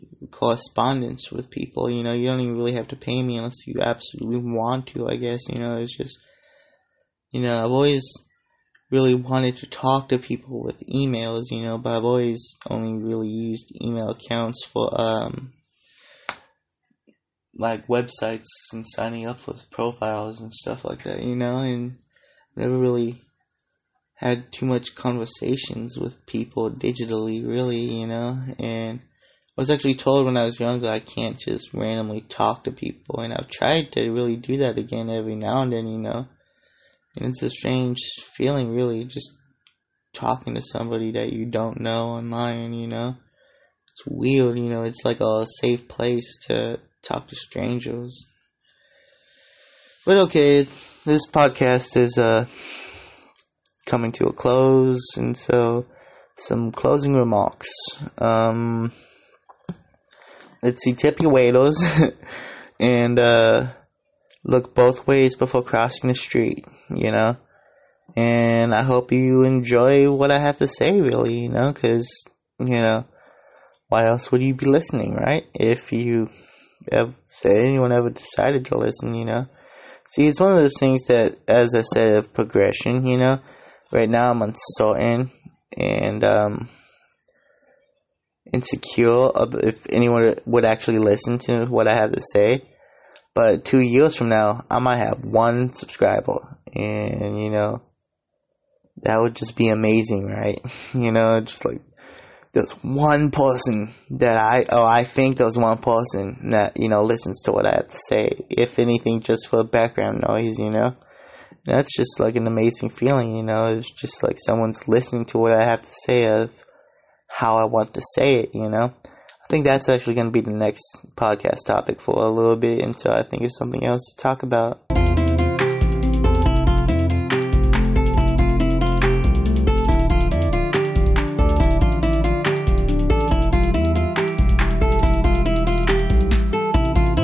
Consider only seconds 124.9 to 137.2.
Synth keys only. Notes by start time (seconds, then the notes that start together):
Already playing: C3 E3 C4 C5
124.96 E3
125.17 C5
125.60 C3
125.81 E3
126.03 C4
126.24 C5
126.46 C3
126.67 F3
126.88 C4
127.31 C3
127.53 F3
127.74 A3
127.96 C4
128.17 C3
128.38 F3
128.60 C4
129.03 C3
129.24 F3
129.46 A3
129.67 C4
129.88 D3
130.10 F3
130.31 D5
130.74 D3
130.96 F3
131.17 D4
131.38 D5
131.60 D3
131.81 F3
132.03 D5
132.46 D3
132.67 F3
132.89 D4
133.10 D5
133.31 E3
133.53 G3
133.74 E5
134.17 E3
134.38 G3
134.60 E4
134.81 E5
135.03 E3
135.24 G3
135.45 E5
135.88 E3
136.10 G3
136.74 C3
136.96 E3
137.17 C5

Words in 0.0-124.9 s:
correspondence with people. You know, you don't even really have to pay me unless you absolutely want to, I guess. You know, it's just, you know, I've always really wanted to talk to people with emails, you know, but I've always only really used email accounts for, um, like websites and signing up with profiles and stuff like that, you know, and never really had too much conversations with people digitally, really, you know, and I was actually told when I was younger I can't just randomly talk to people, and I've tried to really do that again every now and then, you know, and it's a strange feeling, really, just talking to somebody that you don't know online, you know. It's weird, you know, it's like a safe place to talk to strangers. But okay, this podcast is, uh, coming to a close, and so some closing remarks. Um, let's see, tip your waiters and uh, look both ways before crossing the street, you know. And I hope you enjoy what I have to say, really, you know, because, you know, why else would you be listening, right? If you have, say, anyone ever decided to listen, you know. See, it's one of those things that, as I said, of progression, you know right now I'm uncertain and um, insecure if anyone would actually listen to what I have to say. But two years from now, I might have one subscriber, and you know, that would just be amazing, right? You know, just like there's one person that I oh I think there's one person that you know listens to what I have to say, if anything, just for background noise, you know. That's just like an amazing feeling, you know. It's just like someone's listening to what I have to say of how I want to say it, you know. I think that's actually going to be the next podcast topic for a little bit until I think of something else to talk about,